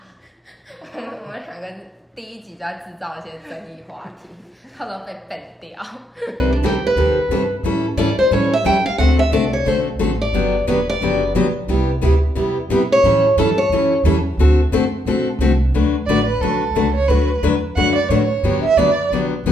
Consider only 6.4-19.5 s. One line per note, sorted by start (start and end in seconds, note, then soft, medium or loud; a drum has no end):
6.40 6.61 C2 medium
6.40 6.50 C3 medium
6.40 6.50 D#3 medium
6.40 6.50 G3 medium
6.40 6.50 C4 medium
6.40 6.50 G4 medium
6.40 6.51 A4 medium
6.40 6.50 B4 medium
6.53 6.64 D4 soft
6.63 6.95 D2 medium
6.63 6.74 C3 medium
6.63 6.74 D#3 medium
6.63 6.74 G3 medium
6.63 6.74 C4 medium
6.63 6.74 G4 medium
6.63 6.84 G4 medium
6.63 6.75 A4 medium
6.87 7.55 B4 medium
6.95 7.15 D#2 medium
6.95 7.17 C3 medium
6.95 7.17 D#3 medium
6.95 7.18 G3 medium
6.95 7.18 C4 medium
6.95 7.18 G4 medium
6.95 7.18 A4 medium
7.15 muted upright bass stroke soft
7.29 7.62 G2 medium
7.29 7.42 C3 medium
7.29 7.42 D#3 medium
7.29 7.42 G3 medium
7.29 7.42 C4 medium
7.29 7.42 G4 medium
7.29 7.42 A4 medium
7.63 7.96 A2 medium
7.63 7.85 E3 medium
7.63 7.85 G3 medium
7.63 7.85 C#4 medium
7.63 7.85 E4 medium
7.63 7.86 A4 medium
7.97 8.16 G#2 medium
7.97 8.08 E3 medium
7.97 8.09 G3 medium
7.97 8.09 C#4 medium
7.97 8.09 E4 medium
7.97 8.09 A4 loud
7.97 8.17 D5 medium
8.18 8.31 C5 medium
8.18 muted upright bass stroke soft
8.31 8.64 A2 medium
8.31 8.52 E3 medium
8.31 8.52 G3 medium
8.31 8.52 C#4 medium
8.31 8.52 E4 medium
8.31 8.52 A4 medium
8.31 8.52 C#5 medium
8.53 8.65 E5 loud
8.65 8.84 E2 medium
8.65 8.76 E3 medium
8.65 8.76 G3 medium
8.65 8.76 C#4 medium
8.65 8.76 E4 medium
8.65 8.76 A4 loud
8.65 8.85 G5 medium
8.85 8.98 F5 loud
8.85 muted upright bass stroke soft
8.98 9.31 D2 medium
8.98 9.19 D3 medium
8.98 9.20 A3 medium
8.98 9.20 C4 medium
8.98 9.20 F#4 medium
8.98 9.20 A4 medium
8.98 9.18 F#5 medium
9.19 9.32 E5 loud
9.32 9.65 C2 medium
9.32 9.43 D3 medium
9.32 9.44 A3 loud
9.32 9.44 C4 medium
9.32 9.44 F#4 medium
9.32 9.44 A4 medium
9.32 9.53 D5 medium
9.53 9.68 C#5 medium
9.65 9.98 B1 medium
9.65 9.87 D3 medium
9.65 9.87 A3 medium
9.65 9.87 C4 medium
9.65 9.87 F#4 medium
9.65 9.88 A4 medium
9.65 9.80 C5 medium
9.99 10.32 A1 medium
9.99 10.11 D3 medium
9.99 10.11 A3 medium
9.99 10.11 C4 medium
9.99 10.11 F#4 medium
9.99 10.11 A4 medium
10.22 10.65 D5 medium
10.33 10.66 G1 medium
10.33 10.54 D3 medium
10.33 10.55 F#3 medium
10.33 10.55 B3 medium
10.33 10.55 D4 medium
10.33 10.55 G4 medium
10.67 11.00 E1 medium
10.67 10.78 D3 medium
10.67 10.79 F#3 medium
10.67 10.78 B3 medium
10.67 10.79 D4 medium
10.67 10.79 G4 medium
10.67 10.88 B4 medium
10.89 11.32 D5 loud
11.01 11.33 F#1 medium
11.01 11.22 D3 medium
11.01 11.22 F#3 medium
11.01 11.22 B3 medium
11.01 11.23 D4 medium
11.01 11.23 G4 medium
11.34 11.67 B1 medium
11.34 11.46 D3 medium
11.34 11.46 F#3 medium
11.34 11.46 B3 medium
11.34 11.46 D4 medium
11.34 11.46 G4 loud
11.68 12.01 C2 medium
11.68 11.89 C3 medium
11.68 11.89 G3 medium
11.68 11.89 B3 medium
11.68 11.89 E4 medium
11.68 11.90 G4 medium
12.02 12.35 D2 medium
12.02 12.13 C3 medium
12.02 12.13 G3 medium
12.02 12.13 B3 medium
12.02 12.13 E4 medium
12.02 12.14 G4 medium
12.35 12.68 E2 medium
12.35 12.56 C3 medium
12.35 12.57 G3 medium
12.35 12.57 B3 medium
12.35 12.57 E4 medium
12.35 12.57 G4 medium
12.69 13.02 B2 medium
12.69 12.81 C3 medium
12.69 12.81 G3 medium
12.69 12.81 B3 medium
12.69 12.81 E4 medium
12.69 12.81 G4 medium
12.92 13.35 C#5 loud
13.03 13.36 A2 medium
13.03 13.24 E3 medium
13.03 13.24 G3 medium
13.03 13.25 C#4 medium
13.03 13.25 E4 medium
13.03 13.25 A4 medium
13.36 13.69 G2 medium
13.36 13.48 E3 medium
13.36 13.48 G3 medium
13.36 13.48 C#4 loud
13.36 13.49 E4 medium
13.36 13.58 A4 medium
13.36 13.49 A4 loud
13.58 14.01 C#5 medium
13.69 14.03 F#2 medium
13.69 13.92 E3 medium
13.69 13.92 G3 medium
13.69 13.92 C#4 medium
13.73 13.93 E4 medium
13.73 13.93 A4 medium
14.03 14.37 E2 medium
14.03 14.16 E3 medium
14.03 14.16 G3 loud
14.03 14.16 C#4 medium
14.03 14.16 E4 medium
14.03 14.16 A4 medium
14.37 14.71 D2 medium
14.37 14.59 D3 medium
14.37 14.59 A3 medium
14.37 14.60 C4 medium
14.37 14.60 F#4 medium
14.37 14.60 A4 medium
14.72 15.04 F#2 medium
14.72 14.83 D3 medium
14.72 14.83 A3 medium
14.72 14.84 C4 medium
14.72 14.84 F#4 loud
14.72 14.84 A4 loud
15.05 15.38 B1 medium
15.05 15.27 D3 medium
15.05 15.27 A3 medium
15.05 15.27 C4 medium
15.05 15.27 F#4 medium
15.05 15.28 A4 medium
15.39 15.72 C2 loud
15.39 15.51 D3 medium
15.39 15.51 A3 medium
15.39 15.51 C4 medium
15.39 15.52 F#4 medium
15.39 15.52 A4 medium
15.72 16.06 D2 medium
15.72 15.94 D3 medium
15.72 15.95 F#3 medium
15.72 15.95 A3 medium
15.72 15.95 D4 medium
15.72 15.95 F#4 medium
15.72 15.95 B4 medium
16.06 16.39 A1 medium
16.06 16.19 D3 medium
16.06 16.19 F#3 medium
16.06 16.19 A3 medium
16.06 16.19 D4 medium
16.06 16.19 F#4 medium
16.06 16.19 B4 medium
16.06 16.26 D5 medium
16.26 16.42 B4 medium
16.40 16.73 B1 medium
16.40 16.62 D3 medium
16.40 16.62 F#3 medium
16.40 16.62 A3 medium
16.40 16.63 D4 medium
16.40 16.63 F#4 medium
16.40 16.94 A4 medium
16.40 16.63 B4 medium
16.74 17.07 C#2 medium
16.74 16.86 D3 medium
16.74 16.86 F#3 medium
16.74 16.86 A3 medium
16.74 16.86 D4 medium
16.74 16.86 F#4 medium
16.74 16.87 B4 medium
16.94 17.10 C#5 medium
17.08 17.41 D2 medium
17.08 17.29 D3 medium
17.08 17.30 F#3 medium
17.08 17.30 A3 medium
17.08 17.30 D4 medium
17.08 17.30 F#4 medium
17.08 17.42 B4 medium
17.08 17.30 B4 medium
17.42 17.75 E2 medium
17.42 17.54 D3 medium
17.42 17.54 F#3 medium
17.42 17.54 A3 medium
17.42 17.54 D4 medium
17.42 17.54 F#4 medium
17.42 17.54 B4 medium
17.76 18.09 F#2 medium
17.76 17.97 D3 medium
17.76 17.97 F#3 medium
17.76 17.97 A3 medium
17.76 17.97 D4 medium
17.76 17.98 F#4 medium
17.76 17.98 B4 medium
17.76 17.95 F#5 loud
17.95 18.10 D5 medium
18.09 18.42 A2 medium
18.09 18.21 D3 medium
18.09 18.21 F#3 medium
18.09 18.21 A3 medium
18.09 18.21 D4 medium
18.09 18.22 F#4 medium
18.09 18.22 B4 loud
18.09 18.63 C#5 medium
18.43 18.62 G2 medium
18.43 18.64 D3 medium
18.43 18.65 F#3 medium
18.43 18.65 B3 medium
18.43 18.65 D4 medium
18.43 18.65 G4 medium
18.63 18.79 E5 medium
18.63 muted upright bass stroke soft
18.77 19.10 F#2 medium
18.77 18.89 D3 medium
18.77 18.89 F#3 medium
18.77 18.89 B3 medium
18.77 18.89 D4 loud
18.77 18.89 G4 medium
18.77 19.11 D5 medium
19.11 19.43 B1 medium
19.11 19.33 D3 medium
19.11 19.33 F#3 medium
19.11 19.33 B3 medium
19.11 19.33 D4 medium
19.11 19.33 G4 medium
19.44 19.51 D2 medium
19.44 19.51 D3 medium
19.44 19.51 F#3 medium
19.44 19.51 B3 medium
19.44 19.51 D4 medium
19.44 19.51 G4 medium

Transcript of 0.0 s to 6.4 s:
我们我们两个第一集就在制造一些争议话题，到时候被 ban 掉。